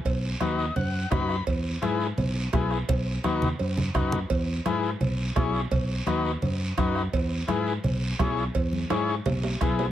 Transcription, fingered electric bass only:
X:1
M:4/4
L:1/8
Q:1/4=170
K:E
V:1 name="Fingered electric bass" clef=bass
B,,,2 D,,2 F,,2 F,,2 | E,,2 G,,2 B,,,2 B,,,2 | B,,,2 D,,2 F,,2 F,,2 | E,,2 G,,2 B,,,2 B,,,2 |
B,,,2 D,,2 F,,2 F,,2 | E,,2 G,,2 B,,,2 B,,,2 | E,,2 G,,2 B,,,2 B,,,2 |]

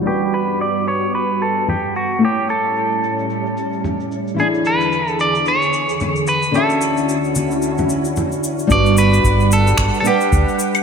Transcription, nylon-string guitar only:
X:1
M:4/4
L:1/8
Q:"Swing 16ths" 1/4=111
K:Glyd
V:1 name="Nylon-string guitar"
[G,DFB]8 | [A,EGc]8 | [E,DE^G]8 | [D,CFe]8 |
[G,DFB]4- [G,DFB] [G,DBf]3 |]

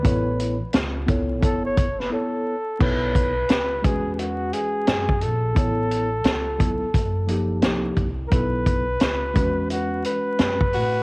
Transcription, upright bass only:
X:1
M:4/4
L:1/16
Q:"Swing 16ths" 1/4=87
K:Edor
V:1 name="Upright bass" clef=bass
A,,,3 z C,,4 F,,,4 z4 | B,,,4 C,,2 E,,4 z2 F,,2 ^A,,,2 | A,,,4 C,,3 z F,,,4 =C,,2 C,,2 | B,,,4 C,,2 E,,4 z2 F,,2 A,,2 |]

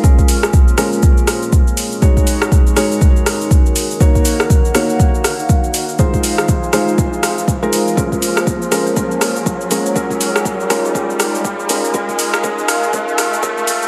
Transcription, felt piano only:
X:1
M:4/4
L:1/16
Q:"Swing 16ths" 1/4=121
K:Bbm
V:1 name="Felt piano"
[A,DFB]6 [A,DFB]8- [A,DFB]2 | [A,EGd]6 [A,EGd]8- [A,EGd]2 | [B,EGd]6 [B,EGd]8- [B,EGd]2 | [A,EFc]6 [A,EFc]6- [A,EFc] [A,EFB]3 |
[A,DFB]6 [A,DFB]2 [A,DFB]6 [A,DFB]2 | [A,DFB]6 [A,DFB]2 [A,DFB]6 [A,DFB]2 | [A,DFB]4 [A,DFB]4 [A,DFB]4 [A,DFB]4 |]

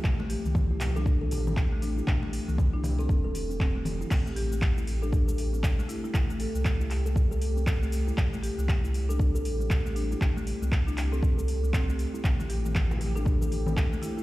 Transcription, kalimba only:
X:1
M:4/4
L:1/16
Q:"Swing 16ths" 1/4=118
K:Am
V:1 name="Kalimba"
z A, z A, z E z A z A z C z A, z E | z A, z A, z E z A z A z C z A, z E | z A, z A, z E z A z A z C z A, z E | z A, z A, z E z A z A z C z A, z E |
z A, z A, z E z A z A z C z A, z E | z A, z A, z E z A z A z C z A, z E | z A, z A, z E z A z A z C z A, z E |]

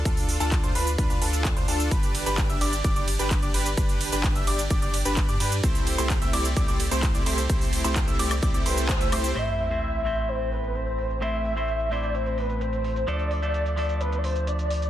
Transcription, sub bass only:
X:1
M:4/4
L:1/16
Q:1/4=129
K:Am
V:1 name="Sub bass" clef=bass
D,,3 D,,2 D,, D,,2 D,, D,, D,,3 D,, D,,2 | G,,,3 G,,,2 G,,, G,,,2 G,,, G,,,2 G,,,2 G,,, G,,,2 | G,,,3 G,,,2 G,,, G,,,2 G,,, G,,,2 G,,,2 G,, G,,2 | C,,3 C,,2 C,, C,,2 C,, C,,2 C,,2 C,, C,,2 |
C,,3 C,,2 C,, C,,2 C,, C,, C,,3 C,, C,,2 | A,,,16- | A,,,16 | D,,16 |]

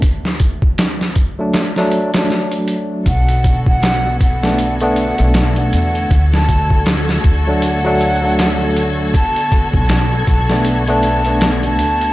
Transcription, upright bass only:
X:1
M:4/4
L:1/16
Q:"Swing 16ths" 1/4=79
K:Bdor
V:1 name="Upright bass" clef=bass
D,,8 z8 | B,,,8- B,,,3 B,,,3 E,,2 | D,,6 D,,8- D,,2 | z3 B,,,3 B,,,8 D,,2 |]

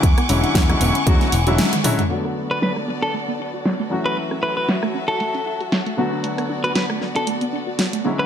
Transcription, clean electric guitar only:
X:1
M:4/4
L:1/16
Q:"Swing 16ths" 1/4=116
K:Bdor
V:1 name="Clean electric guitar"
z16 | z3 B B z2 A z6 z B | z2 B B z3 A4 z4 z | z3 B B z2 A z6 z B |]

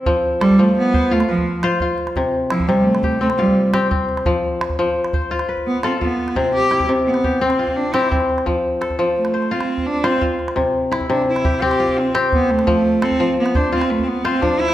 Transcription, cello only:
X:1
M:12/8
L:1/16
Q:3/8=114
K:Flyd
V:1 name="Cello"
z4 G,2 A,2 B,4 A,2 F,4 z6 | z4 F,2 G,2 A,4 A,2 G,4 z6 | z16 B,2 C2 B,4 | C2 G4 z2 B,4 C4 D2 E2 z4 |
z8 A,4 C4 D2 C2 z4 | z6 D2 E4 G4 C2 z2 B,2 A,2- | A,4 C4 B,2 D2 C2 A,3/2 C/2 B,2 C2 D2 E2 |]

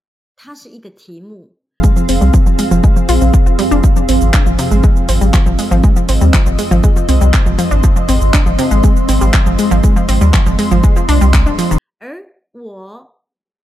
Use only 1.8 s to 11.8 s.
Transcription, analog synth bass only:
X:1
M:4/4
L:1/16
Q:1/4=120
K:Ab
V:1 name="Analog synth bass" clef=bass
z2 F,,, C,, z F,,, z F,,, z2 B,,, B,,, z F,,, z F,,, | z2 A,,, A,,, z A,,, z A,,, z2 A,,, A,,, z A,,, z A,,, | z2 A,,, E,, z A,,, z A,,, z2 C,, C,, z A,,, z A,,, | z2 A,,, A,,, z A,,, z A,,, z2 A,,, A,,, z A,,, z A,,, |
z2 A,,, E,, z A,,, z A,,, z2 C,, C,,2 E,,, z E,,, |]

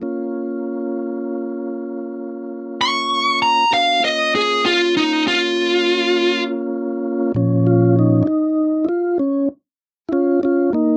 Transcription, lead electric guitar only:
X:1
M:12/8
L:1/8
Q:3/8=66
K:Bbm
V:1 name="Lead electric guitar"
z8 z d'2 b | f e A F E F4 z3 | z12 |]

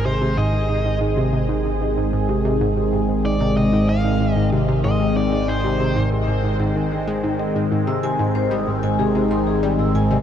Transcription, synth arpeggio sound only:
X:1
M:4/4
L:1/16
Q:1/4=94
K:Ab
V:1 name="Synth arpeggio sound" clef=bass
C, C, A,, A,, A,, A,, A,, C, C, A,, A,, A,, A,, A,, C, C, | A,, A,, A,, A,, A,, C, C, A,, A,, A,, A,, A,, C, C, A,, A,, | A,, A,, A,, C, C, A,, A,, A,, A,, A,, E, =D, A, A,, A, A,, | A,, C, C, A,, A,, G, A,, A,, C, C, A,, A,, G, A,, A,, C, |]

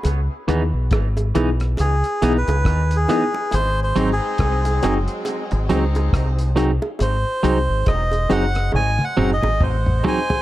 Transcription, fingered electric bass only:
X:1
M:4/4
L:1/16
Q:"Swing 16ths" 1/4=69
K:G#phr
V:1 name="Fingered electric bass" clef=bass
C,, z D,, B,,, G,,,2 B,,,2 C,, z B,,, C,, D,,2 z2 | G,,,2 G,,, z ^B,,,2 F,,, z2 G,,, C,,2 B,,,3 z | G,,, z ^B,,, G,,, E,,,2 F,,,2 G,,, z F,,, G,,, A,,,2 z2 |]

